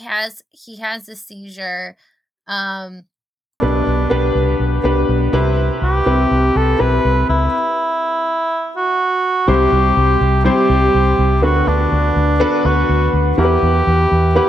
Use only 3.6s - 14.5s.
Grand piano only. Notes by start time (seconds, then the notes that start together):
3.61 B2 B3 D4 G4 B4
4.10 B3 D4 G4 B4
4.84 B3 D4 G4 B4
5.33 C3 C4 E4 G4 B4
6.06 C4 E4 G4 B4
6.78 C4 E4 G4 B4
9.47 C3 G3 C4 E4 G4 C5
10.44 G3 C4 E4 G4 C5
11.42 D3 B3 D4 F#4 A4 B4
12.40 B3 D4 F#4 A4 B4
13.38 E3 B3 E4 G4 A#4 F#5
13.45 B4
14.35 B3 E4 G4 B4 F#5